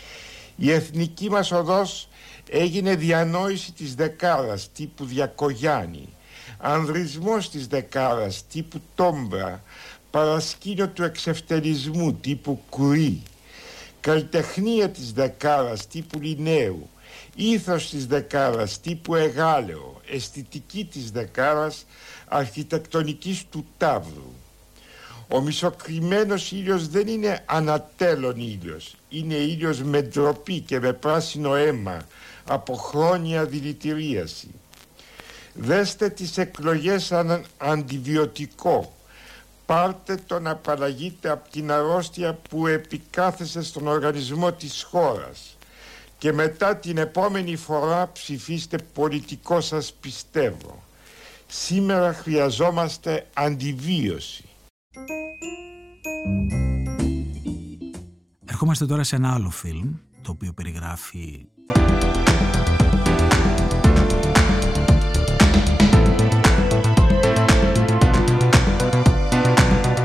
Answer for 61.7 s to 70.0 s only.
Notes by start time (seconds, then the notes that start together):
Already playing: B4 D6
61.75 E2 B3 D4 E4 G4 E5 G5, kick, closed hi-hat
61.88 closed hi-hat, high conga
62.01 E1, closed hi-hat
62.14 E1, closed hi-hat
62.28 E2, kick, clap, closed hi-hat
62.41 high conga
62.54 E1, closed hi-hat
62.67 E1, closed hi-hat
62.80 E2, kick, closed hi-hat
62.93 high conga
63.06 E1 B3 D4 E4 G4, closed hi-hat
63.19 E1, closed hi-hat
63.32 E2, kick, clap, closed hi-hat
63.45 high conga
63.58 E1, closed hi-hat
63.71 E1, closed hi-hat
63.84 D2 A3 D4 F4 A4 D5 F5, kick, closed hi-hat
63.97 clap, closed hi-hat, high conga
64.10 D1, closed hi-hat
64.23 D1, closed hi-hat
64.36 D2, kick, clap, closed hi-hat
64.49 high conga
64.62 D1, closed hi-hat
64.75 D1, closed hi-hat
64.88 D2, kick, closed hi-hat
65.01 closed hi-hat
65.14 D1, closed hi-hat
65.27 D1, closed hi-hat
65.41 D2, kick, snare, clap, closed hi-hat
65.54 snare, closed hi-hat, high conga
65.67 D1, closed hi-hat
65.80 D1, snare, closed hi-hat, high conga
65.93 A1 B3 C4 E4 A4 E5 B5, kick, closed hi-hat
66.06 closed hi-hat, high conga
66.19 A2, closed hi-hat
66.32 A2, closed hi-hat
66.45 A1 B4, kick, clap, closed hi-hat
66.58 high conga
66.71 A2, closed hi-hat
66.84 A2, closed hi-hat
66.97 A1 C5, kick, closed hi-hat
67.10 high conga
67.23 A2 A3 C4 E4 A4, closed hi-hat
67.36 A2, closed hi-hat
67.49 A1, kick, clap, closed hi-hat
67.62 high conga
67.75 A2 F4, closed hi-hat
67.88 A2, closed hi-hat
68.01 B1 B3 D4 F4 B4 D5 F5 D6, kick, closed hi-hat
68.15 clap, closed hi-hat, high conga
68.28 B2, closed hi-hat
68.41 B2, closed hi-hat
68.54 B1, kick, clap, closed hi-hat
68.67 high conga
68.80 B2, closed hi-hat
68.93 B2, closed hi-hat
69.06 B1, kick, closed hi-hat
69.32 B2 B3 D4 F4 B4, closed hi-hat
69.45 B2, closed hi-hat
69.58 B1, kick, clap, closed hi-hat
69.71 high conga
69.84 B2, closed hi-hat
69.97 B2, closed hi-hat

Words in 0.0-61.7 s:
Η εθνική μας οδός έγινε διανόηση της δεκάρας τύπου Διακογιάννη, ανδρισμός της δεκάρας τύπου Τόμπρα, παρασκήνιο του εξευτελισμού τύπου Κουρί, καλλιτεχνία της δεκάρας τύπου Λινέου, ήθος της δεκάρας τύπου Εγάλεο, αισθητική της δεκάρας αρχιτεκτονικής του Ταύρου. Ο μισοκριμένος ήλιος δεν είναι ανατέλων ήλιος, είναι ήλιος με ντροπή και με πράσινο αίμα από χρόνια δηλητηρίαση. Δέστε τις εκλογές σαν αντιβιωτικό πάρτε το να απαλλαγείτε από την αρρώστια που επικάθεσε στον οργανισμό της χώρας και μετά την επόμενη φορά ψηφίστε πολιτικό σας πιστεύω. Σήμερα χρειαζόμαστε αντιβίωση. Ερχόμαστε τώρα σε ένα άλλο φιλμ το οποίο περιγράφει